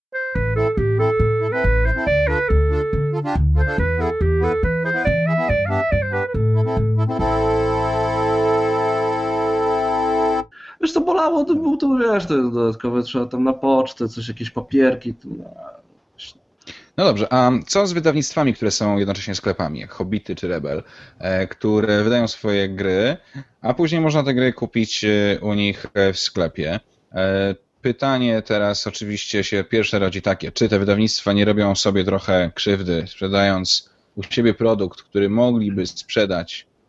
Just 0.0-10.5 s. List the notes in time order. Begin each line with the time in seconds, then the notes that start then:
0.14 C5
0.35 A1 B4
0.56 C4 E4 A4
0.74 A1 G4 A4
0.98 C4 E4 A4
1.20 A2
1.41 E4 A4
1.52 C4 E4 A4 B4
1.64 A1
1.85 E4 B4 C5
1.95 C4 E4 A4
2.06 D2 D5
2.27 D4 F4 A4 B4
2.49 D2 A4
2.70 D4 F4 A4
2.93 D3
3.13 F4 A4
3.24 D4 F4 G4
3.35 D2
3.55 F4 A4 C5
3.66 D4 F4 A4
3.78 E2 B4
3.98 B3 E4 G#4 A4
4.21 E2 G4
4.40 B3 E4 A4 B4
4.63 E3 B4
4.83 E4 G#4 C5
4.93 B3 E4 B4
5.05 E3 D5
5.27 E4 G#4 E5
5.37 B3 E4 G#4
5.49 G2 D5
5.66 B3 D4 F5
5.70 G4 E5
5.91 G2 D5
6.02 C5
6.11 B3 D4 G4 B4
6.28 B4
6.34 A2 A4
6.55 E4 A4
6.65 C4 E4 A4
6.77 A2
6.97 E4 A4
7.08 C4 E4 A4
7.19 A1 C4 E4 A4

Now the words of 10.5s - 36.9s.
Wiesz co, bolało, to był to, wiesz, to jest dodatkowe, trzeba tam na pocztę, coś, jakieś papierki. To, no. No dobrze, a co z wydawnictwami, które są jednocześnie sklepami, jak Hobbity czy Rebel, e, które wydają swoje gry, a później można te gry kupić e, u nich e, w sklepie? Pytanie teraz oczywiście się pierwsze rodzi takie, czy te wydawnictwa nie robią sobie trochę krzywdy, sprzedając u siebie produkt, który mogliby sprzedać